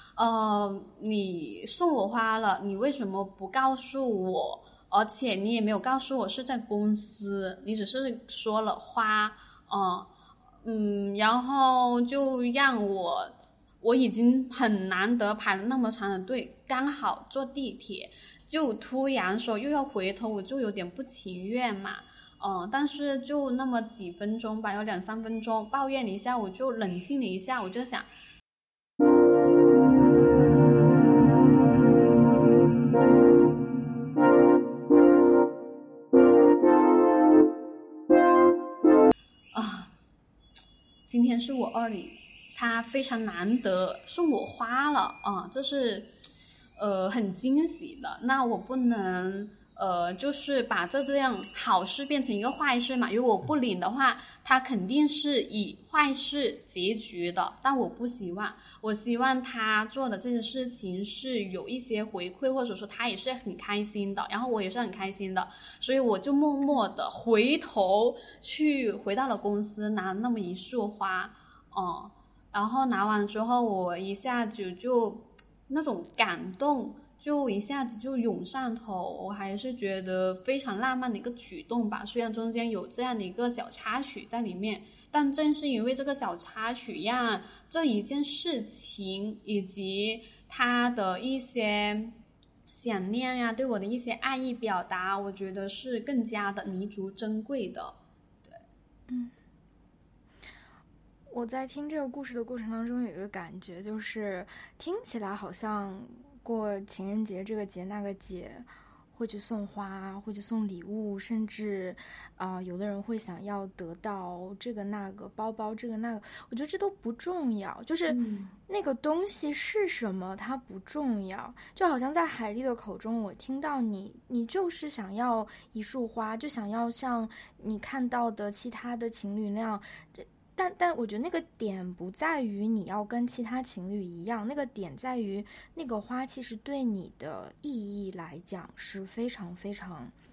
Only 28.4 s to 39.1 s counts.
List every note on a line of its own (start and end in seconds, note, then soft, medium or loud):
28.99 32.89 D3 medium
28.99 32.65 A#3 medium
28.99 32.64 C4 medium
28.99 32.89 C4 medium
28.99 32.64 D4 medium
28.99 32.64 F4 medium
28.99 32.65 A#4 medium
32.93 33.46 C4 medium
32.93 33.46 D4 medium
32.93 33.46 F4 medium
32.93 33.46 A#4 medium
34.16 34.55 C4 medium
34.16 34.56 D4 medium
34.16 34.56 F4 medium
34.16 34.56 A#4 loud
34.89 35.42 C4 medium
34.89 35.43 D4 medium
34.89 35.43 F4 medium
34.89 35.43 A#4 medium
36.12 36.52 C4 medium
36.12 36.52 D4 medium
36.12 36.52 F4 medium
36.12 36.52 A#4 loud
36.62 37.40 C4 medium
36.62 37.40 D#4 medium
36.62 37.41 F4 medium
36.62 37.41 A4 loud
38.09 38.49 C4 medium
38.09 38.49 D#4 medium
38.09 38.49 F4 medium
38.09 38.49 C5 medium
38.83 39.12 C4 medium
38.83 39.12 D#4 medium
38.83 39.12 F4 medium
38.83 39.12 A4 medium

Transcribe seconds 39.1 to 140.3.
啊。今天是我二零，他非常难得送我花了啊，这是，呃，很惊喜的。那我不能。呃，就是把这这样好事变成一个坏事嘛。如果我不领的话，他肯定是以坏事结局的。但我不希望，我希望他做的这些事情是有一些回馈，或者说他也是很开心的，然后我也是很开心的。所以我就默默的回头去回到了公司，拿那么一束花，嗯，然后拿完之后，我一下子就那种感动。就一下子就涌上头，我还是觉得非常浪漫的一个举动吧。虽然中间有这样的一个小插曲在里面，但正是因为这个小插曲，呀这一件事情以及他的一些想念呀，对我的一些爱意表达，我觉得是更加的弥足珍贵的。对，嗯，我在听这个故事的过程当中，有一个感觉，就是听起来好像。过情人节这个节那个节，会去送花，会去送礼物，甚至啊，有的人会想要得到这个那个包包，这个那个，我觉得这都不重要，就是那个东西是什么，它不重要。就好像在海丽的口中，我听到你，你就是想要一束花，就想要像你看到的其他的情侣那样。但但我觉得那个点不在于你要跟其他情侣一样，那个点在于那个花其实对你的意义来讲是非常非常